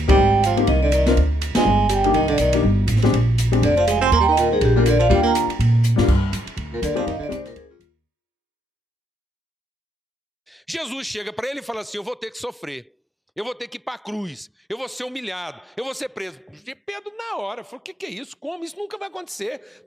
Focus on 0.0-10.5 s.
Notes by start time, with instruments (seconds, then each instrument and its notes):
0.08 upright bass G1, baritone saxophone G3, grand piano A#3 C4 D#4 G4, vibraphone G5, kick, ride
0.17 upright bass G#1
0.43 baritone saxophone F3, vibraphone F5, hi-hat pedal, ride
0.57 grand piano A#3 C4 D#4 G4, ride
0.67 upright bass C2, baritone saxophone D#3, vibraphone D#5, kick, ride
0.83 baritone saxophone D3, vibraphone D5
0.92 baritone saxophone D#3, vibraphone D#5, hi-hat pedal, ride
1.06 grand piano C4 D4 F4 A#4, snare, ride
1.17 upright bass D2, kick, ride
1.41 hi-hat pedal, ride
1.55 baritone saxophone G#3, grand piano B3 D4 F4 G#4, vibraphone G#5, muted upright bass stroke, snare, ride
1.65 upright bass G1
1.89 baritone saxophone G3, hi-hat pedal, ride
1.94 vibraphone G5
2.04 grand piano A#3 D4 D#4 G4, ride
2.14 upright bass C2, baritone saxophone D#3, vibraphone D#5, kick, ride
2.28 baritone saxophone D3, ride
2.32 vibraphone D5
2.38 upright bass B1, baritone saxophone D#3, vibraphone D#5, hi-hat pedal, ride
2.53 grand piano A#3 D4 D#4 G4, ride
2.63 upright bass G1, kick
2.87 upright bass A1, hi-hat pedal, ride
2.96 snare
3.02 grand piano G#3 C4 D4 G4, snare, ride
3.12 upright bass A#1, kick, ride
3.38 hi-hat pedal, ride
3.52 grand piano G#3 C4 D4 G4, ride
3.62 upright bass F1, baritone saxophone D3, vibraphone D5, kick, ride
3.76 baritone saxophone F3, vibraphone F5, ride
3.87 baritone saxophone G#3, vibraphone G#5, hi-hat pedal, ride
4.01 baritone saxophone C4, vibraphone C6, ride
4.12 upright bass D#2, baritone saxophone A#3, vibraphone A#5, kick, ride
4.20 baritone saxophone G3, vibraphone G5
4.28 baritone saxophone D#3, vibraphone D#5
4.37 baritone saxophone A#2, vibraphone A#4, hi-hat pedal, ride
4.51 baritone saxophone G#2, vibraphone G#4
4.60 upright bass A#1, baritone saxophone G2, kick, ride
4.65 vibraphone G4
4.76 baritone saxophone A#2, grand piano G3 A#3 D4 F4, vibraphone A#4
4.86 baritone saxophone D3, hi-hat pedal, ride
4.90 vibraphone D5
4.99 baritone saxophone F3, vibraphone F5, ride
5.09 upright bass D#2, baritone saxophone G3, grand piano G3 A#3 D4 F4, kick, ride
5.14 vibraphone G5
5.23 baritone saxophone A#3, vibraphone A#5
5.35 hi-hat pedal, ride
5.47 muted upright bass stroke, ride
5.59 upright bass A#2, kick, ride
5.84 hi-hat pedal
5.96 upright bass G#2, grand piano G3 A#3 D4 F4, snare
6.08 upright bass G2, kick, crash
6.32 upright bass F2, kick, hi-hat pedal, ride
6.46 muted upright bass stroke, ride
6.57 upright bass D2, kick, ride
6.73 baritone saxophone A#2, vibraphone A#4
6.82 upright bass D#2, baritone saxophone D3, vibraphone D5, kick, hi-hat pedal, ride
6.95 baritone saxophone F3, grand piano G#3 C4 D#4 G4, ride
6.99 vibraphone F5
7.07 upright bass F2, baritone saxophone D#3, vibraphone D#5, kick, ride
7.19 baritone saxophone D3, muted upright bass stroke
7.24 vibraphone D5
7.29 upright bass C2, baritone saxophone C3, grand piano G#3 C4 D#4 G4, kick, hi-hat pedal, ride
7.35 vibraphone C5
7.46 baritone saxophone A#2, vibraphone A#4, snare, ride
7.55 upright bass D2, baritone saxophone G#2, vibraphone G#4, kick, ride
7.70 baritone saxophone F2, vibraphone F4
7.80 upright bass D#2, kick, hi-hat pedal, ride